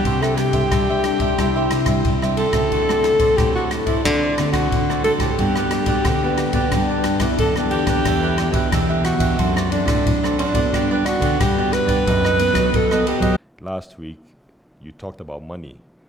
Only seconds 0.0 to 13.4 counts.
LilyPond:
<<
  \new Staff \with { instrumentName = "Cavaquinho" } { \time 4/4 \key g \major \tempo 4 = 90 <d' g' c'' e''>16 <g' c'' e''>16 r16 <g' c'' e''>16 <d' g' c'' e''>16 <g' c'' e''>16 r16 <g' c'' e''>16 <d' g' c'' e''>16 <g' c'' e''>8 <g' c'' e''>8 <g' c'' e''>16 <d' g' c'' e''>16 <g' c'' e''>16 | <fis' a' c'' d''>16 <a' c'' d''>16 r16 <a' c'' d''>16 <fis' a' c'' d''>16 <a' c'' d''>16 r16 <a' c'' d''>16 <fis' a' c'' d''>16 <a' c'' d''>8 <a' c'' d''>8 <a' c'' d''>16 <fis' a' c'' d''>16 <a' c'' d''>16 | <fis' g' b' d''>16 <g' b' d''>16 r16 <g' b' d''>16 <fis' g' b' d''>16 <g' b' d''>16 r16 <g' b' d''>16 <fis' g' b' d''>16 <g' b' d''>8 <g' b' d''>8 <g' b' d''>16 <fis' g' b' d''>16 <g' b' d''>16 | <d' g' b' e''>16 <g' b' e''>16 r16 <g' b' e''>16 <d' g' b' e''>16 <g' b' e''>16 r16 <g' b' e''>16 <fis' a' c'' d''>16 <a' c'' d''>8 <a' c'' d''>8 <a' c'' d''>16 <fis' a' c'' d''>16 <a' c'' d''>16 |
<fis' g' b' d''>16 <g' b' d''>16 r16 <g' b' d''>16 <fis' g' b' d''>16 <g' b' d''>16 r16 <g' b' d''>16 <dis' a' b' dis''>16 <a' b' dis''>8 <a' b' dis''>8 <a' b' dis''>16 <dis' a' b' dis''>16 <a' b' dis''>16 | }
  \new Staff \with { instrumentName = "Alto saxophone" } { \time 4/4 \key g \major g'16 a'16 g'2~ g'8 r8 a'8~ | a'4 g'16 fis'8 e'16 d'8. fis'8. a'16 g'16~ | g'2. a'8 g'8~ | g'4 r8 fis'4 d'4 d'8~ |
d'8 fis'8 g'8 b'4. a'8 g'8 | }
  \new Staff \with { instrumentName = "Trombone" } { \time 4/4 \key g \major r4. d'8 e'4~ e'16 r8. | r1 | r4 c'16 b8. d'8. e'16 d'4 | r1 |
r1 | }
  \new Staff \with { instrumentName = "Nylon-string guitar" } { \time 4/4 \key g \major << { <g d' e'>8. <g d' e'>8 <g d' e'>8 <g d' e'>16 <g d' e'>8. <g d' e'>8 <g d' e'>8 <a c' fis'>16~ | <a c' fis'>16 <a c' fis'>8. <a c' fis'>4 <a c' fis'>8 <a c' fis'>4 <a c' fis'>16 r16 | <b d'>8. <b d' fis'>8 <b d' fis'>8 <b d' fis'>16 <b d'>8 r16 <b d' fis'>8 <b d' fis'>8 <b d' g'>16~ | <b d' g'>8 <b d' g'>8 r16 <b d' g'>8. <c' d' a'>16 r16 <c' d' a'>8. <c' d' a'>8 <b d' fis'>16~ |
<b d' fis'>8 <b d' fis'>8 r16 <b d' fis'>8. <b dis' a'>16 r16 <b dis' a'>8. <b dis' a'>8. | } \\ { c4 g4 c4 g4 | d4 a,4 d4 a,4 | g4 d4 g4 d4 | e4 b,4 fis4 fis4 |
g4 d4 fis4 r4 | } >> }
  \new Staff \with { instrumentName = "Nylon-string guitar" } { \clef bass \time 4/4 \key g \major c4 g4 c8 c8 c8. cis16 | d4 a,4 d8 d8 d8. a,16 | g,4 d4 g,8 g,8 fis,8 e,8 | e,8. b,16 e,8. e,16 fis,8. a,16 a,8 r16 a,16 |
g,8. d16 g,8. g,16 fis,8. fis16 fis8 r16 fis16 | }
  \new DrumStaff \with { instrumentName = "Drums" } \drummode { \time 4/4 <bd cymr>16 ss16 <cymr ss>16 <bd cymr>16 <bd cymr ss>8 <cymr ss>16 <bd cymr>16 <bd cymr ss>8 <cymr ss>16 <bd cymr ss>16 <bd cymr>16 ss16 cymr16 <bd cymr ss>16 | <bd cymr>16 ss16 <cymr ss>16 <bd cymr>16 <bd cymr ss>8 <cymr ss>16 <bd cymr>16 <bd cymr ss>8 <cymr ss>16 <bd cymr ss>16 <bd cymr>16 ss16 cymr16 <bd cymr ss>16 | <bd cymr>16 ss16 <cymr ss>16 <bd cymr>16 <bd cymr ss>8 <cymr ss>16 <bd cymr>16 <bd cymr ss>8 <cymr ss>16 <bd cymr ss>16 <bd cymr>16 ss16 cymr16 <bd cymr ss>16 | <cymc bd ss>8 <cymr ss>16 <bd cymr>16 <bd cymr ss>8 <cymr ss>16 <bd cymr>16 <bd cymr>16 ss16 cymr16 <bd cymr ss>16 <bd cymr>16 ss16 cymr16 <bd cymr>16 |
<bd cymr ss>8 <cymr ss>16 <bd cymr>16 <bd cymr ss>8 <cymr ss>16 <bd cymr>16 <bd cymr>16 ss16 cymr16 <bd cymr ss>16 <bd cymr>16 ss16 cymr16 <bd cymr>16 | }
>>